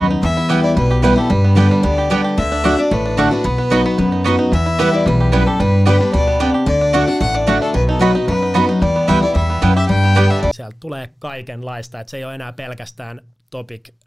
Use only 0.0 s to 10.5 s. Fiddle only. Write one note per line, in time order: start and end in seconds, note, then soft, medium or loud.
0.22 0.61 E5 medium
0.63 0.75 D5 loud
0.76 1.02 B4 loud
1.03 1.20 B4 medium
1.19 1.32 A4 medium
1.31 1.56 B4 medium
1.57 1.82 B4 loud
1.84 2.22 D5 loud
2.38 2.81 E5 loud
2.79 2.94 D5 medium
2.93 3.19 B4 medium
3.17 3.33 A4 medium
3.32 4.39 B4 medium
4.53 4.96 E5 loud
4.95 5.08 D5 loud
5.07 5.33 B4 medium
5.35 5.48 B4 medium
5.47 5.61 A4 medium
5.60 5.86 B4 loud
5.87 6.12 B4 loud
6.13 6.51 D5 loud
6.66 7.09 D5 loud
7.07 7.20 F#5 loud
7.21 7.37 F#5 loud
7.35 7.61 D5 loud
7.62 7.73 A4 medium
7.74 7.87 B4 loud
7.90 8.01 A4 medium
7.99 8.26 B4 loud
8.27 8.65 B4 medium
8.80 9.09 D5 loud
9.07 9.22 E5 loud
9.22 9.34 D5 loud
9.35 9.73 E5 medium
9.75 9.88 E5 loud
9.89 10.32 G5 loud
10.30 10.41 E5 loud
10.41 10.51 D5 loud